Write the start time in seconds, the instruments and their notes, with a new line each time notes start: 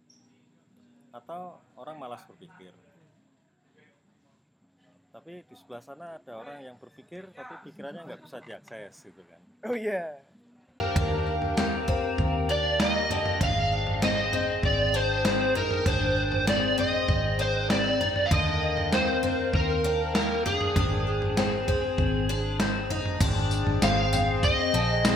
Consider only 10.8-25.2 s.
Already playing: fingered electric bass D#2, twelve-string acoustic guitar D4, flute section G4 A#4 F5 G5, electric slide guitar A#4
10.81 floor tom
10.96 fingered electric bass D#2, twelve-string acoustic guitar D4, kick, floor tom
11.42 floor tom
11.57 twelve-string acoustic guitar C4, snare
11.88 twelve-string acoustic guitar C4, kick, floor tom
12.18 fingered electric bass D#2, kick, floor tom
12.49 twelve-string acoustic guitar D4, electric slide guitar D5
12.80 twelve-string acoustic guitar A#3, electric slide guitar D#5, snare
13.10 twelve-string acoustic guitar D3, floor tom
13.26 floor tom
13.41 fingered electric bass G#1, twelve-string acoustic guitar D4, flute section G#4 C5 G5, electric slide guitar F5, kick, floor tom
13.87 floor tom
14.02 twelve-string acoustic guitar C4, electric slide guitar D#5, snare
14.33 twelve-string acoustic guitar C4, floor tom
14.63 fingered electric bass G#1, electric slide guitar D5, kick, floor tom
14.94 twelve-string acoustic guitar D4, electric slide guitar C5
15.25 twelve-string acoustic guitar C4, snare
15.55 twelve-string acoustic guitar D#4, electric slide guitar A#4, floor tom
15.71 floor tom
15.86 fingered electric bass G#1, twelve-string acoustic guitar D4, electric slide guitar C5, kick, floor tom
16.32 floor tom
16.47 twelve-string acoustic guitar C4, electric slide guitar D5, snare
16.78 twelve-string acoustic guitar C4, electric slide guitar D#5, floor tom
17.08 fingered electric bass G#1, kick, floor tom
17.39 twelve-string acoustic guitar D4, electric slide guitar C5
17.70 twelve-string acoustic guitar C4, electric slide guitar D5, snare
18.01 twelve-string acoustic guitar D#4, floor tom
18.16 floor tom
18.26 electric slide guitar F5
18.31 fingered electric bass D#2, twelve-string acoustic guitar D3, flute section A#4 F5, electric slide guitar D#5, kick, floor tom
18.77 floor tom
18.92 twelve-string acoustic guitar C4, electric slide guitar C5, snare
19.23 twelve-string acoustic guitar C4, floor tom
19.53 fingered electric bass D#2, electric slide guitar A#4, kick, floor tom
19.84 twelve-string acoustic guitar D4
20.15 twelve-string acoustic guitar A#3, electric slide guitar A#4, snare
20.46 twelve-string acoustic guitar D4, electric slide guitar G#4, floor tom
20.61 floor tom
20.76 fingered electric bass G#1, twelve-string acoustic guitar D4, flute section G#4 C5, kick, floor tom
21.22 floor tom
21.37 twelve-string acoustic guitar C4, snare
21.68 twelve-string acoustic guitar C4, kick, floor tom
21.98 fingered electric bass G#1, kick, floor tom
22.29 twelve-string acoustic guitar D4
22.60 twelve-string acoustic guitar C4, snare
22.90 twelve-string acoustic guitar D#4, floor tom
23.06 floor tom
23.20 fingered electric bass G#1, twelve-string acoustic guitar D4, flute section G#4 C5 G5, kick, floor tom, crash, tambourine
23.51 tambourine
23.67 fingered electric bass G#1, floor tom
23.82 fingered electric bass G#1, twelve-string acoustic guitar C4, electric slide guitar F5, snare, tambourine
24.13 twelve-string acoustic guitar C4, floor tom, tambourine
24.43 electric slide guitar D#5, kick, floor tom, tambourine
24.74 fingered electric bass A#1, twelve-string acoustic guitar D3
25.05 twelve-string acoustic guitar C4, snare, tambourine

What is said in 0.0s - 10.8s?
Atau orang malas berpikir. Tapi di sebelah sana ada orang yang berpikir tapi pikirannya nggak bisa diakses gitu kan. Oh iya,